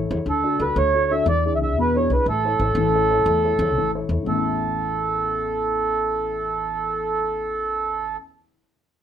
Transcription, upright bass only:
0.11 E2
0.26 D2
0.59 D2
0.76 D2
1.26 E2
1.60 B1
1.76 E2
2.10 B1
2.26 A1
2.59 A1
2.75 A1
3.26 E2
3.59 E2
3.75 A1
4.09 E2
4.26 A1

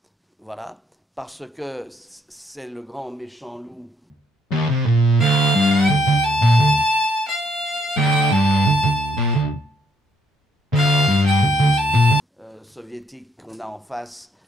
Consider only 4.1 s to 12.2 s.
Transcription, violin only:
5.20 F5
5.71 G5
6.24 A5
7.28 F5
7.96 G5
8.32 A5
10.76 F5
11.26 G5
11.78 A5

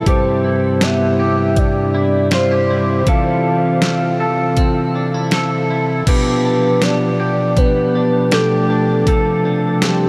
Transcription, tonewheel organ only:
Already playing: E4
0.06 G2 C3 G3 G4
3.08 E3 C4 A4
6.08 B2 F3 D4 G4
9.08 C3 A4

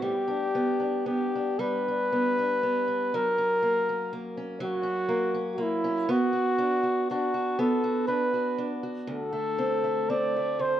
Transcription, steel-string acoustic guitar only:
Already playing: A2 B3 C4 E4
0.02 G3
0.28 D4
0.55 B3
0.80 D4
1.06 B3
1.35 D4
1.59 G3
1.88 D4
2.12 B3
2.39 D4
2.63 B3
2.88 D4
3.14 F#3
3.38 C#4
3.62 A#3
3.89 C#4
4.13 A#3
4.37 C#4
4.60 F#3
4.83 C#4
5.09 A#3
5.34 C#4
5.58 A#3
5.84 C#4
6.09 B3
6.33 F#4
6.58 D4
6.83 F#4
7.11 D4
7.34 F#4
7.59 B3
7.84 F#4
8.08 D4
8.34 F#4
8.58 D4
8.83 F#4
9.07 D2
9.33 A3
9.58 C4
9.84 A3
10.10 C4
10.36 A3
10.59 D2

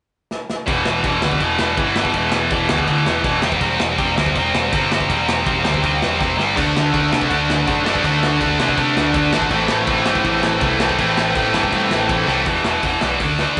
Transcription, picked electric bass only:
0.68 E1
0.86 E1
1.04 E1
1.22 D2
1.40 E1
1.59 E1
1.77 G1
2.14 E1
2.50 E1
2.69 D2
2.87 D2
3.06 E1
3.24 E1
3.43 E1
3.61 E1
3.80 E1
3.98 E1
4.17 D2
4.35 E1
4.55 E1
4.73 G1
5.10 E1
5.47 E1
5.67 D2
5.84 D2
6.02 E1
6.20 E1
6.39 G1
6.57 D2
6.76 D2
6.94 D2
7.12 C3
7.30 D2
7.49 D2
7.67 F#2
8.04 D2
8.41 D2
8.59 C3
8.78 C3
8.96 D2
9.15 D2
9.32 G#1
9.51 A1
9.70 A1
9.87 A1
10.07 G2
10.25 A1
10.43 A1
10.62 C2
10.99 A1
11.35 A1
11.54 G2
11.72 G2
11.90 A1
12.09 A1
12.27 C2
12.47 E1
12.64 E1
12.83 E1
13.02 B1
13.20 D2

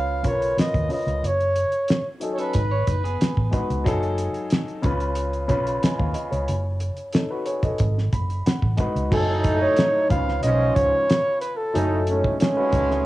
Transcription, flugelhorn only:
Already playing: F5
0.28 C#5
0.60 D#5
0.93 D#5
1.26 C#5
2.32 C#5
2.40 B4
9.13 A4
9.61 C#5
10.11 F5
10.43 D#5
10.75 C#5
11.41 B4
11.57 A4

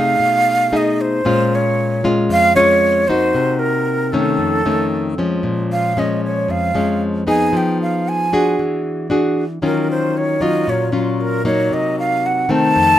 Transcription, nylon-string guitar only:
Already playing: C3 A3 D#4 G#4
0.20 B2
0.72 A3 D#4 G#4
1.25 A#2 G#3 C#4 F4
2.04 G#3 C#4 F4
2.29 F2
2.56 G#3 C#4 F4
3.09 A#3 D#4 F#4
3.35 C3
4.13 D#3 A3 C#4
4.38 F2
4.65 D#3 A3 C#4
5.18 F3 G#3 C#4
5.43 A#2
5.97 F3 G#3 C#4
6.48 F2
6.75 F3 G#3 C#4
7.27 B3 D#4 G#4
7.53 F3
8.33 D4 F#4 G#4
8.59 E3
9.10 D4 F#4 G#4
9.62 D#3 F#3 C#4 F4
10.41 F#3 C#4 F4
10.67 A#2
10.92 F#3 C#4 F4
11.45 F#3 A#3 D#4
11.71 C3
12.49 D#3 A3 C4
12.76 F2

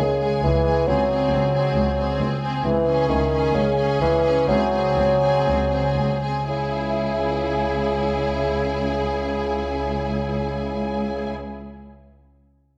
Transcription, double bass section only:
0.00 C#2
0.44 C#2
0.88 C#2
1.32 C#2
1.76 C#2
2.20 C#2
2.65 C#2
3.09 C#2
3.55 C#2
4.01 C#2
4.49 C#2
4.97 C#2
5.46 C#2
5.97 C#2
6.50 C#2

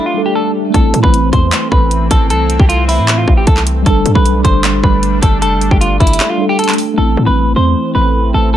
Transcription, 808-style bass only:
0.74 A1
0.94 A2
1.04 A1
1.33 E2
1.72 A1
2.11 A1
2.30 C2
2.59 C2
2.98 A2
3.28 A1
3.47 C2
3.86 G1
4.06 G2
4.15 B1
4.45 G1
4.83 G1
5.23 G1
5.42 F1
5.57 G1
5.71 G1
6.00 G1
6.98 A1
7.17 A2
7.27 A1
7.56 E2
7.95 A1
8.34 A1
8.54 C2

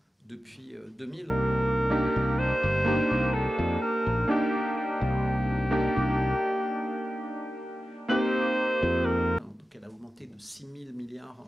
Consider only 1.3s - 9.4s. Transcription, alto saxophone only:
Already playing: A#4
2.39 C5
3.34 A4
3.82 A#4
4.30 G4
4.77 G4
8.10 C5
9.05 A#4

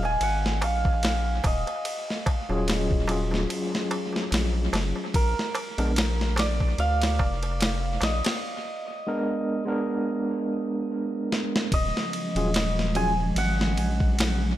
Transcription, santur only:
Already playing: D#5 F5
0.05 G#5
0.23 F#5
0.64 F5
1.46 D#5
5.15 A#4
6.39 D5
6.80 F5
8.03 D#5
11.74 D#5
12.96 G#5
13.38 F#5

